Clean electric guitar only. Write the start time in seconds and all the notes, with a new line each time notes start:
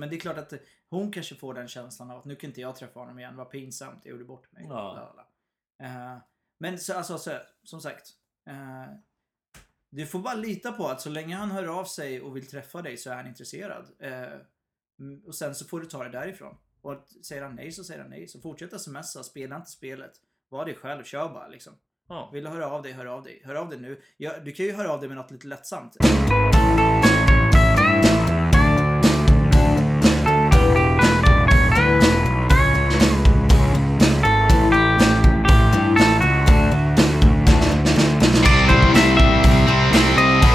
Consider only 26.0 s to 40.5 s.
26.31 B4
26.54 A4
26.78 A4
27.03 C#5
27.28 C#5
27.55 E5
27.78 E5
28.54 D5
30.26 A4
30.51 G4
30.76 G4
30.99 B4
31.23 D5
31.48 C#5
31.72 B4
32.50 C#5
33.17 B4
34.23 A4
34.72 G4
35.45 G4
35.96 A4
36.20 F#4
38.46 D5
38.69 C5
38.96 E5
39.17 E5
40.18 D#5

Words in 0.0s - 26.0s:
Men det är klart att hon kanske får den känslan av att nu kan inte jag träffa honom igen. Vad pinsamt, jag gjorde bort mig. Ja. Eh, men så, alltså, så, som sagt. eh, du får bara lita på att så länge han hör av sig och vill träffa dig så är han intresserad. Mm, och sen så får du ta det därifrån. Och säger han nej så säger han nej. Så fortsätt smsa, spela inte spelet. Var dig själv, kör bara liksom. Ja. Vill du höra av dig, hör av dig. Hör av dig nu. Ja, du kan ju höra av dig med något lite lättsamt.